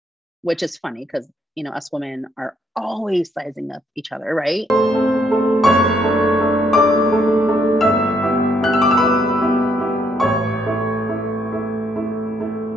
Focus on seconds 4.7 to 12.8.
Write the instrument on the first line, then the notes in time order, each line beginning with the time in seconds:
upright piano
Already playing: A#1 A3 C4 A4 C5 C6
4.94 A3 C4 A4
5.31 A3 C4 A4
5.64 F#1 C#5 C#6
6.04 A3 D4 A4
6.40 A3 D4 A4
6.73 A3 D4 D5 D6
6.77 A4
7.12 A3 D4 A4
7.48 A3 D4 A4
7.81 G1 E5 E6
8.22 B3 E4 G4
8.62 B3 E4 G4 F#6
8.73 E6
8.82 D6
8.91 E6
8.97 B3 B4 B5
9.01 E4 G4
9.41 B3 E4 G4
9.80 B3 E4 G4
10.20 A1 C#5 C#6
10.66 A3 E4
11.08 A3 E4
11.52 A3 E4
11.96 A3 E4
12.40 A3 E4